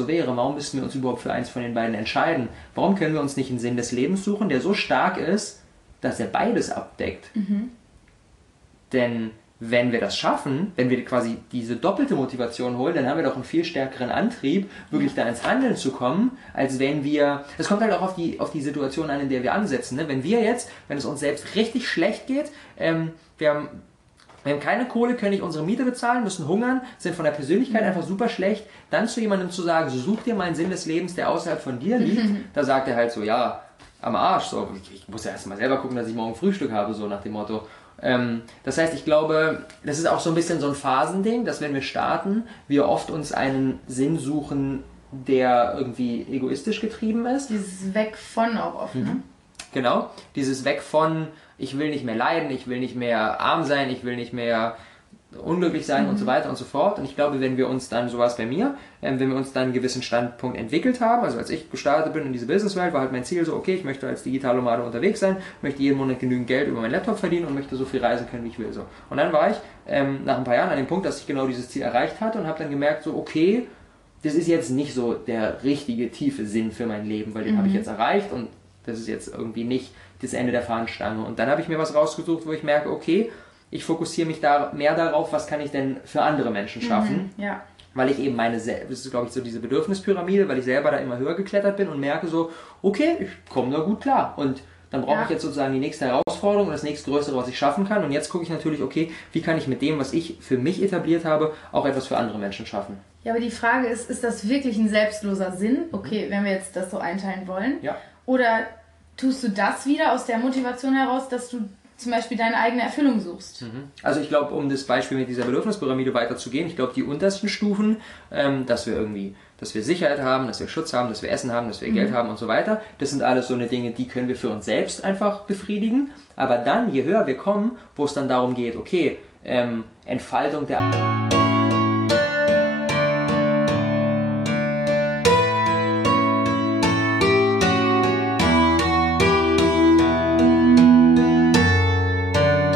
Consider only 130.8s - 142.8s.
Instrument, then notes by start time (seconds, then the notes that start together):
twelve-string acoustic guitar
Already playing: A2 C#4 F#4
130.92 C#4
131.31 C#4 E4
131.71 C#4
132.09 D2 D4
132.48 A3
132.89 D3 A3
133.28 A3
133.68 A2
134.46 D3
134.87 D4
135.25 A2 B4
135.66 E4
136.05 C#4
136.46 E4
136.83 A2 A4
137.21 G4
137.61 C#4 F#4
138.03 C#4
138.39 E2 E4
138.79 F#4
139.20 E3 G4
139.58 E4
139.99 B2
140.39 B3
140.77 E3
141.16 B3
141.54 F#2 A4
142.34 D3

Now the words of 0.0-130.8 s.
so wäre, warum müssen wir uns überhaupt für eins von den beiden entscheiden? Warum können wir uns nicht einen Sinn des Lebens suchen, der so stark ist, dass er beides abdeckt? Mhm. Denn wenn wir das schaffen, wenn wir quasi diese doppelte Motivation holen, dann haben wir doch einen viel stärkeren Antrieb, wirklich da ins Handeln zu kommen, als wenn wir, es kommt halt auch auf die, auf die Situation an, in der wir ansetzen. Ne? Wenn wir jetzt, wenn es uns selbst richtig schlecht geht, ähm, wir haben wir haben keine Kohle, können nicht unsere Miete bezahlen, müssen hungern, sind von der Persönlichkeit einfach super schlecht. Dann zu jemandem zu sagen, so such dir mal einen Sinn des Lebens, der außerhalb von dir liegt, da sagt er halt so, ja, am Arsch, so, ich muss ja erstmal selber gucken, dass ich morgen Frühstück habe, so nach dem Motto. Ähm, das heißt, ich glaube, das ist auch so ein bisschen so ein Phasending, dass wenn wir starten, wir oft uns einen Sinn suchen, der irgendwie egoistisch getrieben ist. Dieses Weg von auch oft, ne? mhm. ne? Genau, dieses Weg von, ich will nicht mehr leiden, ich will nicht mehr arm sein, ich will nicht mehr unglücklich sein mhm. und so weiter und so fort. Und ich glaube, wenn wir uns dann, sowas bei mir, ähm, wenn wir uns dann einen gewissen Standpunkt entwickelt haben, also als ich gestartet bin in diese Businesswelt, war halt mein Ziel so, okay, ich möchte als Digitalnomade unterwegs sein, möchte jeden Monat genügend Geld über meinen Laptop verdienen und möchte so viel reisen können, wie ich will. So. Und dann war ich ähm, nach ein paar Jahren an dem Punkt, dass ich genau dieses Ziel erreicht hatte und habe dann gemerkt, so, okay, das ist jetzt nicht so der richtige, tiefe Sinn für mein Leben, weil den mhm. habe ich jetzt erreicht und das ist jetzt irgendwie nicht das Ende der Fahnenstange. Und dann habe ich mir was rausgesucht, wo ich merke, okay, ich fokussiere mich da mehr darauf, was kann ich denn für andere Menschen mhm, schaffen. Mhm, ja. Weil ich eben meine, das ist glaube ich so diese Bedürfnispyramide, weil ich selber da immer höher geklettert bin und merke so, okay, ich komme da gut klar. Und dann brauche Ja. ich jetzt sozusagen die nächste Herausforderung und das nächstgrößere, was ich schaffen kann. Und jetzt gucke ich natürlich, okay, wie kann ich mit dem, was ich für mich etabliert habe, auch etwas für andere Menschen schaffen. Ja, aber die Frage ist, ist das wirklich ein selbstloser Sinn? Okay, wenn wir jetzt das so einteilen wollen. Ja. Oder tust du das wieder aus der Motivation heraus, dass du zum Beispiel deine eigene Erfüllung suchst? Also ich glaube, um das Beispiel mit dieser Bedürfnispyramide weiterzugehen, ich glaube, die untersten Stufen, ähm, dass wir irgendwie, dass wir Sicherheit haben, dass wir Schutz haben, dass wir Essen haben, dass wir Geld haben und so weiter, das sind alles so eine Dinge, die können wir für uns selbst einfach befriedigen. Aber dann, je höher wir kommen, wo es dann darum geht, okay, ähm, Entfaltung der